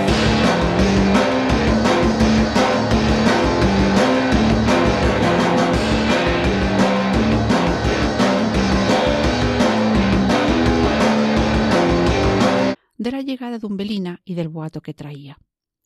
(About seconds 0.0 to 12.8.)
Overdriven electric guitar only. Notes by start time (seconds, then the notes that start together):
0.07 D2 A2 D3
0.42 F2 C3 F3
0.78 G2 D3 G3
1.15 C3 G3 C4
1.50 D2 A2 D3
1.67 D2 A2
1.84 F2 C3 F3
2.02 D2 A2
2.20 D2 A2 D3
2.39 muted overdriven electric guitar stroke
2.55 C3 G3 C4
2.74 D2 A2
2.92 D2 A2 D3
3.27 F2 C3 F3
3.62 G2 D3 G3
3.97 C3 G3 C4
4.32 D2 A2 D3
4.50 D2 A2
4.66 F2 C3 F3
4.85 G2 D3 G3
5.20 F2 C3 F3
5.73 D2 A2 D3
6.08 F2 C3 F3
6.44 G2 D3 G3
6.79 C3 G3 C4
7.14 D2 A2 D3
7.33 D2 A2
7.49 F2 C3 F3
7.68 D2 A2
7.85 D2 A2 D3
8.04 muted overdriven electric guitar stroke
8.19 C3 G3 C4
8.38 D2 A2
8.54 C3 G3 C4
8.90 D3 A3 D4
9.25 E3 B3 E4
9.60 A2 E3 A3
9.95 C3 G3 C4
10.14 C3 G3
10.31 D3 A3 D4
10.48 E3 B3 E4
10.84 D3 A3 D4
11.37 D2 A2 D3
11.72 F2 C3 F3
12.07 G2 D3 G3
12.41 C3 G3 C4